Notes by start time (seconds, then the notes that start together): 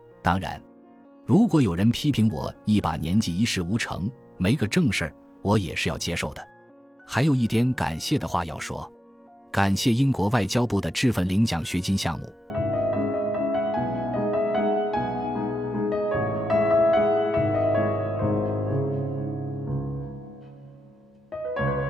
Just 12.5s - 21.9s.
12.55 G#1 G#2 E5
12.73 D#5
12.93 G#3 C#4 E4 E5
13.14 D#5
13.34 G#3 C#4 E4 E5
13.54 F#5
13.74 B1 B2 G#5
14.13 G#3 D#4 G#4 D#5
14.33 E5
14.55 G#3 D#4 G#4 F#5
14.93 B1 B2 G#5
15.35 G#3 D#4 G#4
15.74 G#3 D#4 G#4
15.92 D#5
16.11 A1 A2 C#5
16.50 G#3 E4 G#4 E5
16.71 E5
16.93 G#3 E4 G#4 F#5
17.34 G#1 G#2 E5
17.54 D#5
17.74 G#3 E4 G#4 C#5
18.19 G#1 G#2 G#3 D#4 G#4 C5
18.67 C#3 E4 G#4 C#5
19.17 G#2
19.67 C#2
21.32 D#5
21.45 B4
21.56 C#2 C#5
21.67 B4
21.78 C#5